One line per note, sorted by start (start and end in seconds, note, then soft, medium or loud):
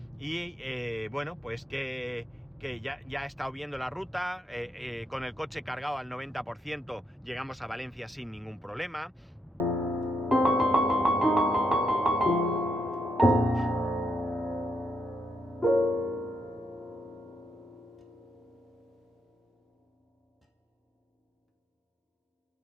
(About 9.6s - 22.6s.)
9.60 13.19 A#1 soft
9.60 9.98 F2 soft
9.60 10.85 F3 soft
9.60 10.30 A5 medium
9.60 13.20 A#5 medium
10.31 11.84 C4 soft
10.31 10.46 C6 soft
10.45 10.60 C#6 soft
10.60 10.75 C6 soft
10.74 10.90 C#6 soft
10.90 11.06 C6 soft
11.05 11.22 C#6 soft
11.21 12.89 D#4 soft
11.21 11.38 C6 soft
11.37 11.54 C#6 soft
11.54 11.72 C6 soft
11.71 11.89 C#6 soft
11.88 12.07 C6 soft
12.06 12.25 C#6 soft
12.21 13.21 C6 soft
12.26 13.22 F3 soft
13.20 17.96 A#1 soft
13.20 17.96 F2 soft
13.20 17.94 A#5 soft
15.62 20.36 F4 soft
15.62 20.38 A#4 soft
15.62 20.40 C#5 soft